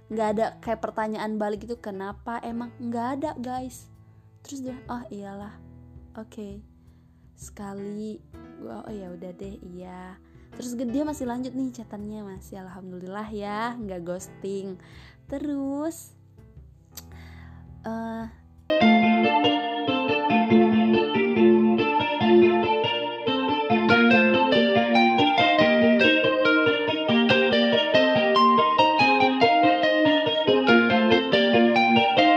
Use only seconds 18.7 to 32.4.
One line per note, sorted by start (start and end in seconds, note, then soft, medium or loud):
18.70 18.81 D#4 medium
18.70 18.80 C5 medium
18.81 19.02 A3 medium
18.81 19.01 F4 loud
18.81 20.26 F5 medium
19.02 19.24 A3 medium
19.02 19.23 F4 medium
19.23 19.44 D4 medium
19.23 19.44 A4 medium
19.44 19.85 D4 medium
19.44 19.84 A#4 loud
19.88 20.09 C4 medium
19.88 20.07 A4 medium
20.08 20.30 D4 medium
20.08 20.29 A4 medium
20.30 20.50 A3 medium
20.30 20.49 F4 medium
20.50 20.72 A3 medium
20.50 20.71 F4 loud
20.72 20.94 A3 medium
20.72 20.93 F4 medium
20.94 21.15 D4 medium
20.94 21.15 A4 medium
21.15 21.36 A#3 medium
21.15 21.36 G4 medium
21.36 21.76 A3 medium
21.36 21.76 F4 medium
21.78 21.99 D4 medium
21.78 21.99 A4 medium
22.00 22.20 D4 medium
22.00 22.21 A#4 medium
22.21 22.42 A3 medium
22.21 22.40 F4 loud
22.42 22.64 A3 medium
22.42 22.63 F4 medium
22.63 22.83 D4 medium
22.63 22.83 A4 medium
22.84 23.24 D4 medium
22.84 23.24 A#4 loud
23.27 23.49 C4 medium
23.27 23.47 A4 medium
23.48 23.69 D4 medium
23.48 23.69 A4 medium
23.70 23.91 A3 medium
23.70 23.90 F4 medium
23.90 24.12 A#3 medium
23.90 24.11 F4 loud
23.90 24.10 A#4 loud
24.11 24.34 A3 medium
24.11 24.33 F4 medium
24.11 24.55 C5 loud
24.34 24.55 C4 medium
24.34 24.55 A4 medium
24.52 24.75 A#3 medium
24.52 24.76 G4 medium
24.52 24.97 D5 loud
24.76 25.16 A#3 medium
24.76 25.15 F4 medium
24.95 25.35 G5 loud
25.18 25.40 D4 medium
25.18 25.39 A#4 medium
25.38 25.61 D#4 medium
25.38 25.60 C5 medium
25.38 25.58 F5 loud
25.59 25.82 A#3 medium
25.59 25.81 G4 loud
25.59 26.03 D#5 loud
25.82 26.03 A#3 medium
25.82 26.03 G4 medium
26.01 26.24 D#4 medium
26.01 26.24 A#4 medium
26.01 26.45 C5 medium
26.24 26.64 D#4 medium
26.24 26.64 C5 loud
26.45 26.85 A#4 medium
26.66 26.88 D4 medium
26.66 26.86 A#4 medium
26.88 27.09 D#4 medium
26.88 27.08 A#4 medium
27.09 27.29 A#3 medium
27.09 27.29 G4 medium
27.30 27.51 A#3 medium
27.30 27.50 G4 loud
27.30 27.50 C5 medium
27.51 27.73 A#3 medium
27.51 27.72 G4 medium
27.51 27.94 D5 loud
27.73 27.94 D#4 medium
27.73 27.93 A#4 medium
27.94 28.15 C4 medium
27.94 28.15 A4 medium
27.94 28.34 D#5 loud
28.15 28.55 A#3 medium
28.15 28.55 G4 medium
28.36 28.75 C6 loud
28.58 28.78 D#4 medium
28.58 28.78 A#4 medium
28.79 29.00 D#4 medium
28.79 29.00 C5 medium
28.79 28.98 A#5 loud
28.99 29.21 C4 medium
28.99 29.20 G#4 loud
28.99 29.20 G#5 loud
29.20 29.43 C4 medium
29.20 29.42 G#4 medium
29.20 29.26 G5 medium
29.41 29.63 D#4 medium
29.41 29.63 A#4 medium
29.41 29.85 F5 medium
29.63 30.04 D#4 medium
29.63 30.03 C5 medium
29.83 30.23 D#5 medium
30.05 30.27 D4 medium
30.05 30.25 A#4 medium
30.26 30.48 D#4 medium
30.26 30.47 A#4 medium
30.47 30.69 C4 medium
30.47 30.69 G#4 medium
30.68 30.90 A#3 medium
30.68 30.89 F4 loud
30.68 30.91 A#4 medium
30.90 31.11 A3 medium
30.90 31.11 F4 medium
30.90 31.10 C5 medium
31.11 31.33 C4 medium
31.11 31.32 A4 medium
31.11 31.18 C5 loud
31.32 31.53 A#3 medium
31.32 31.54 G4 medium
31.32 31.77 D5 loud
31.53 31.94 A#3 medium
31.53 31.93 F4 medium
31.76 32.18 G5 medium
31.96 32.18 D4 medium
31.96 32.16 A#4 medium
32.17 32.36 D#4 medium
32.17 32.36 C5 medium
32.17 32.36 F5 medium